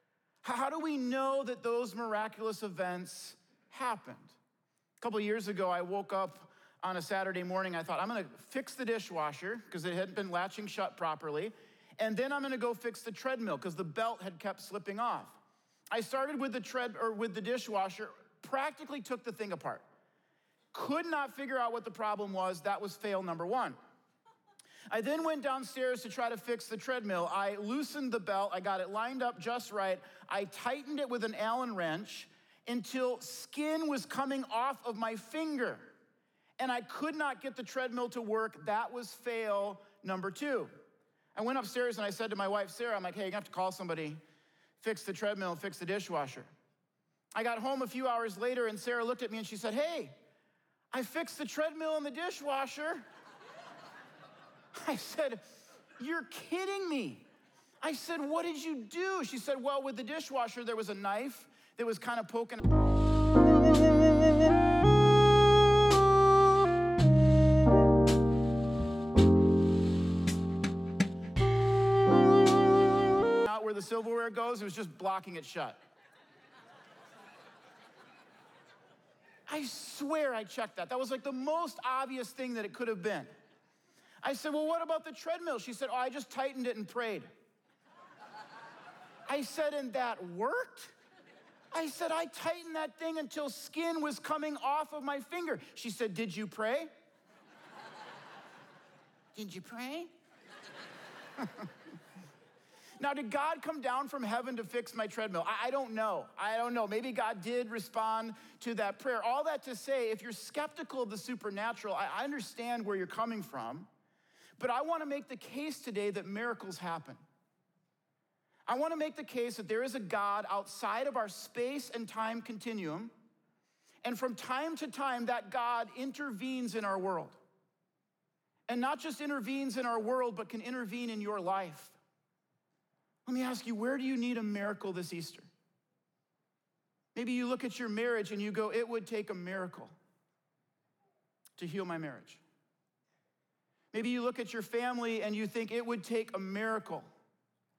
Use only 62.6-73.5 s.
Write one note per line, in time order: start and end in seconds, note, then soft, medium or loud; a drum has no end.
62.64 64.77 G#1 medium
62.64 brush sweep soft
62.71 64.51 D#4 medium
63.35 66.97 A#3 soft
63.35 66.97 C4 soft
63.35 64.42 D#4 soft
63.35 64.43 F4 medium
63.74 brush sweep soft
63.74 snare soft
63.74 hi-hat pedal soft
64.43 66.97 D#4 soft
64.43 66.98 F4 soft
64.43 66.99 G5 soft
64.50 64.85 F4 medium
64.82 66.94 C2 medium
64.82 65.94 G#4 medium
64.82 brush sweep soft
65.90 66.66 G4 medium
65.90 brush sweep soft
65.90 snare soft
65.90 hi-hat pedal soft
66.65 67.04 F4 medium
66.98 68.75 C2 medium
66.98 brush sweep soft
66.98 snare soft
67.02 68.09 D#4 medium
67.66 69.14 A#3 soft
67.66 69.14 D5 soft
67.70 69.14 D#4 soft
67.70 69.14 G4 medium
68.07 brush sweep soft
68.07 snare soft
68.07 hi-hat pedal soft
68.79 69.13 D#2 medium
69.15 71.31 F2 medium
69.15 71.35 A3 soft
69.15 71.35 C4 soft
69.15 71.35 D#4 soft
69.15 71.35 G4 soft
69.15 brush sweep soft
69.15 snare soft
70.27 hi-hat pedal soft
70.27 high tom soft
70.64 high tom soft
71.00 high tom medium
71.36 73.14 A#1 medium
71.36 brush sweep soft
71.36 kick soft
71.36 ride soft
71.40 73.24 G4 medium
72.07 73.46 G3 soft
72.07 73.46 C4 soft
72.07 73.46 D4 soft
72.11 73.46 F4 soft
72.46 brush sweep soft
72.46 snare soft
72.46 hi-hat pedal soft
73.18 muted upright bass stroke soft
73.22 73.46 A#4 medium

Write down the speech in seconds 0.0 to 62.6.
How do we know that those miraculous events happened? A couple years ago, I woke up on a Saturday morning. I thought, I'm gonna fix the dishwasher because it hadn't been latching shut properly. And then I'm gonna go fix the treadmill because the belt had kept slipping off. I started with the tread or with the dishwasher, practically took the thing apart. Could not figure out what the problem was. That was fail number one. I then went downstairs to try to fix the treadmill. I loosened the belt, I got it lined up just right. I tightened it with an Allen wrench until skin was coming off of my finger. And I could not get the treadmill to work. That was fail number two. I went upstairs and I said to my wife, Sarah, I'm like, hey, you're gonna have to call somebody, fix the treadmill, fix the dishwasher. I got home a few hours later and Sarah looked at me and she said, hey, I fixed the treadmill and the dishwasher. I said, You're kidding me. I said, What did you do? She said, Well, with the dishwasher, there was a knife that was kind of poking